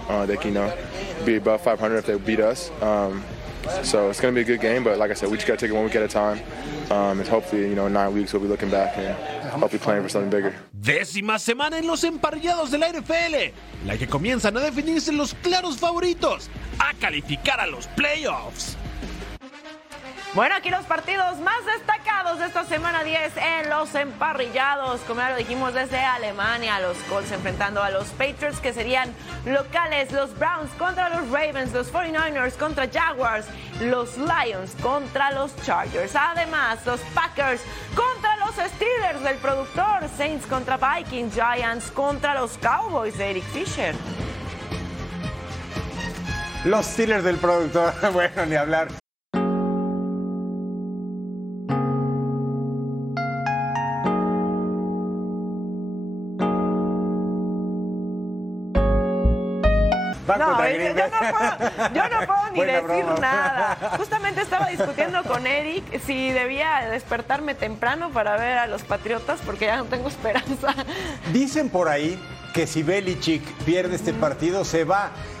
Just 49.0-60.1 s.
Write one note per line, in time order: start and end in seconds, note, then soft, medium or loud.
49.34 51.65 F#3 medium
49.34 51.66 A#3 medium
49.34 51.66 C#4 medium
49.34 51.66 G#4 medium
51.69 54.00 C#3 medium
51.69 54.01 A#3 medium
51.69 54.01 C4 medium
51.69 54.02 G#4 medium
53.17 53.44 F5 medium
53.46 53.74 G#5 medium
53.75 54.03 A#5 medium
54.04 56.36 F#3 medium
54.04 56.36 A#3 medium
54.04 56.37 D#4 medium
54.04 56.37 G#4 medium
56.40 58.71 F#3 medium
56.40 58.72 A#3 medium
56.40 58.72 D#4 medium
56.40 58.72 G#4 medium
58.75 58.98 G#1 medium
58.75 60.13 F#3 medium
58.75 60.13 A#3 medium
58.75 60.13 C#4 medium
58.75 60.13 G#4 medium
58.75 59.59 C#5 medium
59.24 59.32 A#1 medium
59.63 59.86 G#1 medium
59.63 59.91 D#5 medium
59.92 60.13 F#5 medium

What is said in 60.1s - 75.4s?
Van No, contra yo, no puedo, yo no puedo ni Buena decir broma. nada. Justamente estaba discutiendo con Eric si debía despertarme temprano para ver a los Patriotas porque ya no tengo esperanza. Dicen por ahí que si Belichick pierde este partido se va.